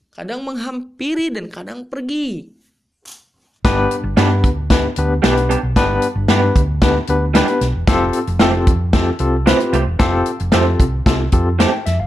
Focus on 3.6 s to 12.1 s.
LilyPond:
<<
  \new Staff \with { instrumentName = "Tine electric piano" } { \time 4/4 \key g \mixolydian \tempo 4 = 113 <b d' g' b'>8 r8 <b d' g' b'>8 r8 <b d' g' b'>8 <b d' g' b'>8 <b d' g' b'>8 r8 | <b d' g' b'>8 r8 <b d' g' b'>8 r8 <b d' g' b'>8 <b d' g' b'>8 <b d' g' b'>8 r8 | <c' f' g' a'>8 r8 <c' f' g' a'>8 r8 <c' f' g' a'>8 <c' f' g' a'>8 <c' f' g' b'>8 r8 | <c' f' g' a'>8 r8 <c' f' g' a'>8 r8 <c' f' g' a'>8 <c' f' g' a'>8 a''16 g''16 e''16 f''16 | }
  \new Staff \with { instrumentName = "Tine electric piano" } { \clef bass \time 4/4 \key g \mixolydian g,4. r2 r8 | g,4. r2 r8 | r1 | r1 | }
  \new Staff \with { instrumentName = "Clean electric guitar" } { \time 4/4 \key g \mixolydian r4 <g b d' g'>8 r4. <g b d' g'>8 <g b d' g'>8 | r4 <g b d' g'>8 r4. <g b d' g'>8 r8 | r4 <f a c' g'>8 r4. <f a c' g'>8 <f a c' g'>8 | r4 <f a c' g'>8 r4. <f a c' g'>8 r8 | }
  \new Staff \with { instrumentName = "Fingered electric bass" } { \clef bass \time 4/4 \key g \mixolydian g,,8 r16 g,,16 g,8 d,4 d,8 b,,8. b,,16 | g,,8 r16 g,,16 g,8 d,4 d,8. r16 b,,16 e,,16 | f,,8 r16 f,,8. f,4 c,8. r16 c,16 e,,16 | f,,8 r16 f,,16 f,8 c,8 c,8 f,8. r16 f,16 fis,,16 | }
  \new DrumStaff \with { instrumentName = "Drums" } \drummode { \time 4/4 <hh bd sn>8 hh8 <hh sn>8 <hh bd>8 <hh bd sn>8 hh8 <hh sn>16 hh16 hh8 | <hh bd sn>8 hh8 <hh sn>8 <hh bd>8 <hh bd sn>8 hh8 <hh sn>16 hh16 <hh sn>8 | <hh bd sn>8 hh16 hh16 <hh sn>8 <hh bd>8 <hh bd sn>8 hh8 <hh sn>16 hh16 hh8 | <hh bd sn>8 hh16 hh16 <hh sn>8 <hh bd>8 <hh bd sn>8 <hh bd>8 <hh sn>8 <hh sn>8 | }
>>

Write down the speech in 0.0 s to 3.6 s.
kadang menghampiri dan kadang pergi.